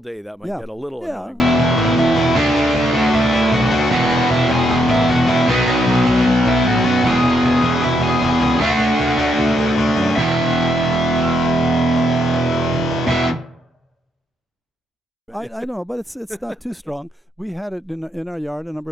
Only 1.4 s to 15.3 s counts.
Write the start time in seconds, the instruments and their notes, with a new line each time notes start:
Already playing: distorted electric guitar E2 B2 E3
1.40 picked electric bass E1, distorted electric guitar E2 B2, lead electric guitar E4 E5
1.58 picked electric bass E1, cajon bass
1.76 picked electric bass A1, cajon slap
1.97 picked electric bass E1, lead electric guitar E4 E5, cajon bass
2.15 picked electric bass E1, distorted electric guitar B2 E3, cajon slap
2.19 distorted electric guitar E2
2.34 picked electric bass D2, distorted electric guitar D3 A3 D4, lead electric guitar D4 D5, cajon bass
2.55 picked electric bass D2, cajon slap
2.74 picked electric bass D2, cajon bass
2.93 picked electric bass D2, distorted electric guitar D3 A3 D4, lead electric guitar F#4 F#5, cajon slap
3.13 picked electric bass D2, lead electric guitar E4 E5, cajon bass
3.33 picked electric bass D2, lead electric guitar E4 E5, cajon slap
3.52 picked electric bass B1, lead electric guitar F#4 F#5, cajon bass
3.70 picked electric bass D2, distorted electric guitar D3 A3 D4, cajon slap
3.90 picked electric bass E1, distorted electric guitar E2 B2 E3, lead electric guitar F#4 F#5, cajon bass
4.10 cajon slap
4.30 picked electric bass E1, lead electric guitar E4 E5, cajon bass
4.50 picked electric bass E1, distorted electric guitar E2 B2 E3, lead electric guitar G#4 G#5, cajon slap
4.69 picked electric bass E1, lead electric guitar G#4 G#5, cajon bass
4.87 picked electric bass A1, lead electric guitar E4 E5, cajon slap
5.08 picked electric bass E1, lead electric guitar F#4 F#5, cajon bass
5.28 picked electric bass E1, distorted electric guitar E2 B2 E3, lead electric guitar E4 E5, cajon slap
5.47 picked electric bass B1, distorted electric guitar B2 F#3 B3, lead electric guitar D#4 D#5, cajon bass
5.66 picked electric bass B1, cajon slap
5.87 picked electric bass B1, cajon bass
6.05 picked electric bass B1, distorted electric guitar B2 F#3 B3, cajon slap
6.26 picked electric bass B1
6.45 picked electric bass B1, lead electric guitar E4 E5
6.65 picked electric bass A1, lead electric guitar F#4 F#5
6.84 picked electric bass F#2, distorted electric guitar B2 F#3 B3
7.03 picked electric bass E1, distorted electric guitar E2 B2 E3, cajon bass
7.08 lead electric guitar G#4 G#5
7.22 picked electric bass E1, cajon slap
7.43 picked electric bass E1, lead electric guitar G#4 G#5, cajon bass
7.62 picked electric bass E1, distorted electric guitar E2 B2 E3, cajon slap
7.82 picked electric bass E1, lead electric guitar E4 E5, cajon bass
7.99 picked electric bass E1, lead electric guitar G#4 G#5, cajon slap
8.20 picked electric bass E1, distorted electric guitar E2 B2 E3, cajon bass
8.40 picked electric bass C#2, lead electric guitar G#4 G#5, cajon slap
8.59 picked electric bass D2, distorted electric guitar D3 A3 D4, lead electric guitar F#4 F#5, cajon bass
8.79 picked electric bass D2, cajon slap
8.99 picked electric bass D2, cajon bass
9.17 picked electric bass D2, distorted electric guitar D3 A3 D4, cajon slap
9.39 picked electric bass D2, cajon bass
9.57 picked electric bass D2, cajon slap
9.76 picked electric bass D2, distorted electric guitar D3 A3 D4, cajon bass
9.97 picked electric bass F#2, cajon slap
10.16 picked electric bass E1, distorted electric guitar E2 B2 E3, lead electric guitar E5, cajon bass
10.37 cajon bass
10.76 cajon bass
11.16 cajon bass
11.55 cajon bass
11.96 cajon slap
12.14 cajon slap
12.34 cajon slap
12.52 cajon slap
12.72 cajon bass
12.91 cajon bass
13.07 picked electric bass E1, distorted electric guitar E2 B2, lead electric guitar E5, cajon bass, cajon slap
13.11 distorted electric guitar E3